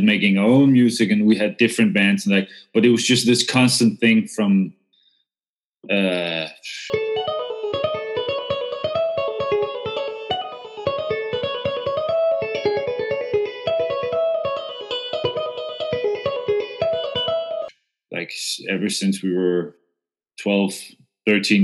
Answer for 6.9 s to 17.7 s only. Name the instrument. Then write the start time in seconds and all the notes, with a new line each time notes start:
clean electric guitar
6.94 A4
7.16 F#5
7.28 D#5
7.39 B4
7.50 A4
7.63 G#4
7.74 C#5
7.84 D#5
7.94 A4
8.17 B4
8.29 C#5
8.38 B4
8.50 C#5
8.61 B4
8.72 C#5
8.84 D#5
8.95 E5
9.18 C#5
9.28 A4
9.40 C#5
9.52 G#4
9.63 C#5
9.75 B4
9.86 A4
9.97 C#5
10.08 A4
10.31 F#5
10.41 D#5
10.52 B4
10.64 A4
10.77 G#4
10.87 C#5
10.98 D#5
11.11 A4
11.33 B4
11.43 C#5
11.55 B4
11.65 C#5
11.77 B4
11.87 C#5
11.97 D#5
12.09 E5
12.32 C#5
12.42 A4
12.55 C#5
12.66 G#4
12.77 C#5
12.87 B4
12.99 A4
13.11 C#5
13.21 B4
13.34 G#4
13.46 B4
13.67 E5
13.80 B4
13.90 C#5
14.03 B4
14.13 E5
14.35 D#5
14.45 C#5
14.57 D#5
14.69 B4
14.81 G#4
14.91 B4
15.13 D#5
15.25 B4
15.37 D#5
15.46 B4
15.58 D#5
15.69 B4
15.80 D#5
15.93 B4
16.04 G#4
16.15 B4
16.26 C#5
16.36 B4
16.48 G#4
16.60 B4
16.82 E5
16.93 B4
17.04 C#5
17.16 B4
17.28 E5
17.51 D#5
17.62 C#5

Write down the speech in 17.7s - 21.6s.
like ever since we were 12, 13